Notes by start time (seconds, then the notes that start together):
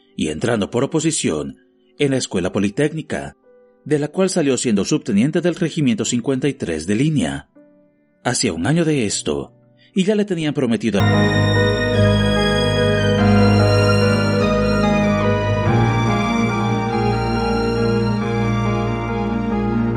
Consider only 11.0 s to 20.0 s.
Already playing: G#1 G#2 G#3 B3 D#4 A#4 B4 C5 F5 A#6
11.13 G#3 A#3 G#4 B4 D#5
11.34 B3 A#4 B4
11.53 A#3 G#4 B4 D#5
11.75 B3 A#4 B4
11.95 G#1 G#2 A#3 G#4 B4 D#5 G#6
12.16 B3 A#4 B4
12.36 A#3 G#4 B4 D#5
12.58 B3 A#4 B4
12.77 A#3 G#4 B4 D#5
12.98 B3 A#4 B4 G6
13.17 G#1 G#2 A#3 G#4 B4 D#5 F5 F6
13.39 B3 A#4 B4
13.58 G#3 A#3 G#4 B4 D#5
13.79 B3 A#4 B4
13.99 A#3 G#4 B4 D5 D#5
14.20 B3 A#4 B4
14.40 G#1 G#2 A#3 G#4 B4 D#5 D#6
14.59 B3 A#4 B4 F6
14.80 A#3 G#4 B4 D#5 D#6
15.01 B3 B4 D6
15.05 A#4
15.22 A#3 G#4 B4 B5
15.26 B4 D#5
15.43 B3 A#4 B4
15.49 A#2
15.53 G#3
15.57 A#3
15.62 A#2 G#3 F4 A#4
15.66 A#1 A#2 G#3 G#4 A#4 G5 G#5 D6
15.84 A#3 D4 A#4 A#5
16.06 G#3 F4 G#4 F5 G#5
16.27 A#3 D4 A#4 A#5
16.47 G#3 F4 G#4 A#4 G5 G#5
16.69 A#3 D4 A#4 A#5
16.90 A#1 A#2 G#3 F4 G#4 G#5 F6
17.12 A#3 D4 A#4 A#5
17.34 G#3 F4 G#4 A#4 G#5
17.55 A#3 D4 A#4 A#5
17.77 G#3 A#3 F4 G#4 G#5
17.98 A#3 D4 A#4 A#5
18.19 A#1 A#2 G#3 F4 G#4 F5 G#5 D6
18.43 A#3 D4 A#4 A#5
18.65 G#3 F4 G#4 G#5
18.87 A#3 D4 A#4 A#5
19.07 G#3 F4 G#4 A#4 G#5
19.29 A#3 D4 A#4 A#5
19.51 A#1 A#2 G#3 F4 G#4 G#5
19.73 A#3 D4 A#4 A#5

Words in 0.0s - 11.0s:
y entrando por oposición en la Escuela Politécnica, de la cual salió siendo subteniente del Regimiento 53 de línea. Hacía un año de esto, y ya le tenían prometido